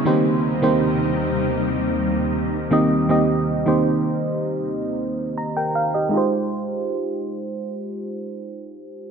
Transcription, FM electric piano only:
\new Staff \with { instrumentName = "FM electric piano" } { \time 4/4 \key f \minor \tempo 4 = 79 << { r1 | r2. bes''16 <bes' g''>16 f''16 <g' ees''>16~ | <g' ees''>16 r2. r8. | } \\ { <ees bes c' ees' g' c''>8 r16 <ees bes c' ees' g' c''>4~ <ees bes c' ees' g' c''>16 r4. <ees bes c' ees' g' ees''>16 r16 | <ees bes c' ees' g' ees''>8 r16 <ees bes c' ees' g' c''>4~ <ees bes c' ees' g' c''>16 r2 | <aes ees' f' g' c''>1 | } >> }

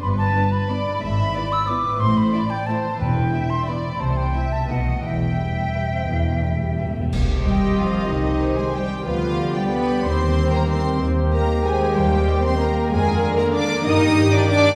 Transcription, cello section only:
\new Staff \with { instrumentName = "Cello section" } { \clef bass \time 3/4 \key e \minor \tempo 4 = 183 g,4 r2 | gis,4 r2 | a,4 r2 | e,4 r2 |
c4 r4 b,4 | e,4 r2 | e,4 r2 | \key c \minor r4 g4 f4 |
ees4. aes8 g4 | f4. g8 b4 | c'4. bes8 c'4 | r4 bes4 aes4 |
g4. c'8 bes4 | aes4. bes8 d'4 | ees'4. d'8 d'4 | }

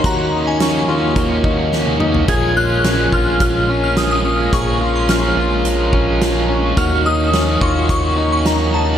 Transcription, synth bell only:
\new Staff \with { instrumentName = "Synth bell" } { \time 4/4 \key bes \minor \tempo 4 = 107 bes''8. aes''16 des'''4 r2 | aes'''8 ges'''4 f'''8 f'''8. f'''16 ees'''16 ees'''8. | des'''8. c'''16 f'''4 r2 | f'''8 ees'''4 des'''8 des'''8. des'''16 bes''8 a''8 | }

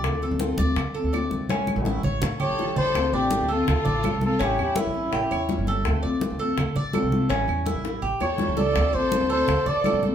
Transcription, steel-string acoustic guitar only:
\new Staff \with { instrumentName = "Steel-string acoustic guitar" } { \time 4/4 \key d \minor \tempo 4 = 165 <d a c' f'>8 <a c' f'>8 <d a c' f'>8 <a c' f'>8 r8 <a c' f'>8 <d a c' f'>4 | <e g cis' e'>8 <g cis' e'>8 <e g cis' e'>8 <g cis' e'>8 r8 <g cis' e'>8 <e g cis' e'>4 | <d a c' f'>8 <a c' f'>8 <d a c' f'>8 <a c' f'>8 r4 <d a c' f'>8 <a c' f'>8 | <e g cis' e'>8 <g cis' e'>8 <e g cis' e'>8 <g cis' e'>8 r4 <e g cis' e'>8 <g cis' e'>8 |
<d a c' f'>8 <a c' f'>8 <d a c' f'>8 <a c' f'>8 r4 <d a c' f'>8 <a c' f'>8 | <e g cis' e'>8 <g cis' e'>8 <e g cis' e'>8 <g cis' e'>8 r4 <e g cis' e'>8 <g cis' e'>8 | <d a c' f'>8 <a c' f'>8 <d a c' f'>8 <a c' f'>8 r4 <d a c' f'>8 <a c' f'>8 | }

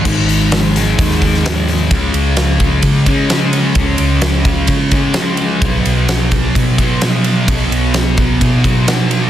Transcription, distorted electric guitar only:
\new Staff \with { instrumentName = "Distorted electric guitar" } { \clef bass \time 4/4 \key gis \phrygian \tempo 4 = 129 <gis, dis gis>4. <dis gis>8 <gis, dis gis>8 <dis gis>8 <gis, dis gis>8 <dis gis>8 | <cis gis cis'>2~ <cis gis cis'>8 <cis gis cis'>8 <cis gis cis'>4 | <cis gis cis'>2~ <cis gis cis'>8 <cis gis cis'>8 <cis gis cis'>4 | <b, fis b>2~ <b, fis b>8 <b, fis b>8 <b, fis b>4 |
<b, fis b>2~ <b, fis b>8 <b, fis b>8 <b, fis b>4 | }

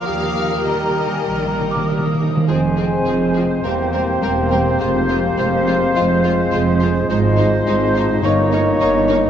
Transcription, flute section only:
\new Staff \with { instrumentName = "Flute section" } { \time 4/4 \key ees \major \tempo 4 = 104 ees'''4 bes''8. aes''16 bes''8. d'''16 ees'''4 | \key f \minor aes''2 g''2 | f''1 | ees''1 | }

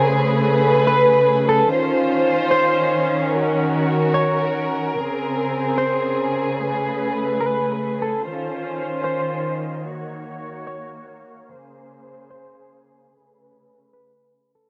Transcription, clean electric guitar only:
\new Staff \with { instrumentName = "Clean electric guitar" } { \time 4/4 \key des \major \tempo 4 = 147 r2 b'4. a'8 | r2 c''2 | r2 des''4 r4 | r2 c''2 |
r2 b'4. a'8 | r2 c''2 | r2 des''4 r4 | r2 c''2 |
r2 b'4. a'8 | }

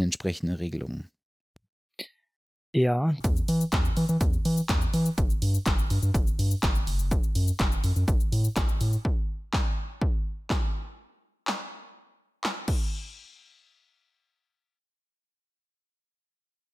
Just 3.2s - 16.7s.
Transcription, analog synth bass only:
\new Staff \with { instrumentName = "Analog synth bass" } { \clef bass \time 4/4 \key e \dorian \tempo 4 = 124 e,8 e8 e,8 e16 e16 e,8 e8 e,8 e8 | g,,8 g,8 g,,8 g,16 g,16 g,,8 g,8 g,,8 fis,,8~ | fis,,8 fis,8 fis,,8 fis,16 fis,16 a,,8 a,8 a,,8 a,8 | r1 |
r1 | r1 | r1 | }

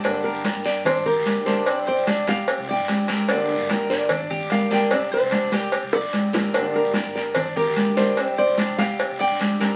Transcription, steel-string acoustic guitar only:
\new Staff \with { instrumentName = "Steel-string acoustic guitar" } { \time 4/4 \key g \minor \tempo 4 = 147 <d g bes d' g'>4 <g bes d' g'>4 r4 <g bes d' g'>8 <g bes d' g'>8 | <c g c' d' g'>4 <g c' d' g'>4 r4 <g c' d' g'>8 <g c' d' g'>8 | <d g bes d' g'>4 <g bes d' g'>4 r4 <g bes d' g'>8 <g bes d' g'>8 | <c g c' d' g'>4 <g c' d' g'>4 r4 <g c' d' g'>8 <g c' d' g'>8 |
<d g bes d' g'>4 <g bes d' g'>4 r4 <g bes d' g'>8 <g bes d' g'>8 | <c g c' d' g'>4 <g c' d' g'>4 r4 <g c' d' g'>8 <g c' d' g'>8 | }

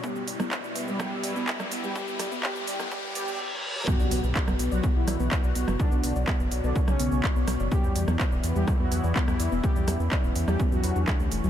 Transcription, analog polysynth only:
\new Staff \with { instrumentName = "Analog polysynth" } { \time 4/4 \key b \minor \tempo 4 = 125 <g g'>8. r4 <g g'>16 <g g'>8. r4 <g g'>16 | <g g'>8. r16 <g g'>8. r16 <g g'>8 <g g'>8 r4 | <fis fis'>8. r4 <fis fis'>16 r16 <e e'>8. r4 | <d d'>8. r4 <d d'>16 r16 <cis cis'>8. r4 |
<g g'>8. r4 <g g'>16 r16 <fis fis'>8. r4 | <g g'>8. r4 <g g'>16 r16 <fis fis'>8. r4 | }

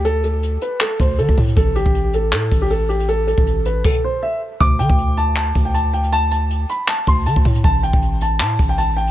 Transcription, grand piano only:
\new Staff \with { instrumentName = "Grand piano" } { \time 4/4 \key d \dorian \tempo 4 = 158 a'8 a'4 b'8 a'8 c''8 a'8 r8 | a'8 g'4 a'8 a'8. g'16 a'8 g'8 | a'8 a'4 b'8 a'8 c''8 e''8 r8 | d'''8 g''4 a''8 a''8. g''16 a''8 g''8 |
a''8 a''4 b''8 a''8 c'''8 a''8 r8 | a''8 g''4 a''8 a''8. g''16 a''8 g''8 | }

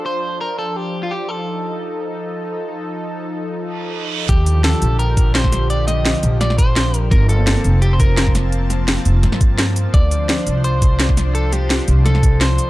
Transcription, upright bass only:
\new Staff \with { instrumentName = "Upright bass" } { \clef bass \time 4/4 \key d \phrygian \tempo 4 = 170 r1 | r1 | r1 | ees,4 r8 bes,,2~ bes,,8~ |
bes,,4 r8 bes,,2~ bes,,8 | g,,4 r8 f,,2~ f,,8~ | f,,4 r8 f,,8 g,4. r8 | d,4 r8 c,2~ c,8~ |
c,4 r8 c,2 r8 | }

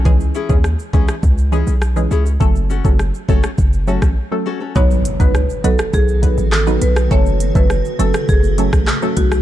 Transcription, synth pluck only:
\new Staff \with { instrumentName = "Synth pluck" } { \time 4/4 \key fis \dorian \tempo 4 = 102 <e gis cis' gis'>8. <e gis cis' gis'>16 r8 <e gis cis' gis'>16 r8. <e gis cis' gis'>16 r8 <e gis cis' gis'>16 r8 | <fis a cis' a'>8. <fis a cis' a'>16 r8 <fis a cis' a'>16 r8. <fis a cis' a'>16 r8 <fis a cis' a'>16 r8 | <fis b dis' b'>8. <fis b dis' b'>16 r8 <fis b dis' b'>16 r8. <fis b dis' b'>16 r8 <fis b dis' b'>16 r8 | <fis a cis' a'>8. <fis a cis' a'>16 r8 <fis a cis' a'>16 r8. <fis a cis' a'>16 r8 <fis a cis' a'>16 r8 | }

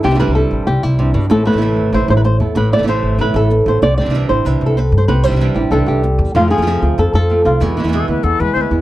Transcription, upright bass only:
\new Staff \with { instrumentName = "Upright bass" } { \clef bass \time 4/4 \tempo 4 = 190 c,8. c,8. a,,8 c,8 c,4 g,8 | a,,8. a,,8. gis,,8 a,,8 a,,4 e,8 | a,,8. a,,8. gis,,8 a,,8 a,,4 a,,8 | c,8. c,8. a,,8 c,8 c,4 g,8 |
c,8. c,8. a,,8 c,8 c,4 e,8 | f,8. f,8. d,8 f,8 f,4 c,8 | e,8. e,8. d,8 e,8 e,8 d,8 e,8 | }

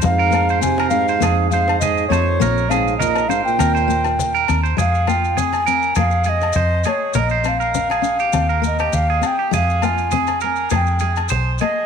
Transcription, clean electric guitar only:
\new Staff \with { instrumentName = "Clean electric guitar" } { \time 4/4 \key f \minor \tempo 4 = 101 r16 bes'8 c''8 bes'8 c''16 aes'8 c''8 aes'8 c''8 | bes'8 aes'8 bes'8 c''8 bes'16 c''8 r8 bes'8 c''16 | aes'8 f'8 aes'8 bes'8 aes'8 aes'8 c''8 aes'8 | bes'16 c''8 bes'8 aes'8 g'8 bes'8 g'8 aes'8 g'16 |
aes'8 f'8 aes'8 bes'8 aes'8 aes'8 c''8 aes'8 | }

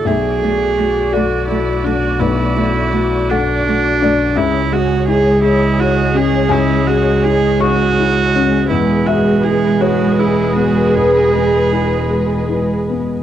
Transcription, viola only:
\new Staff \with { instrumentName = "Viola" } { \time 6/8 \key e \mixolydian \tempo 4. = 55 gis'4. fis'8 e'8 fis'8 | e'4. d'4. | e'8 fis'8 gis'8 e'8 fis'8 gis'8 | e'8 fis'8 gis'8 fis'4. |
e'8 fis'8 gis'8 fis'8 e'8 fis'8 | gis'2~ gis'16 r8. | }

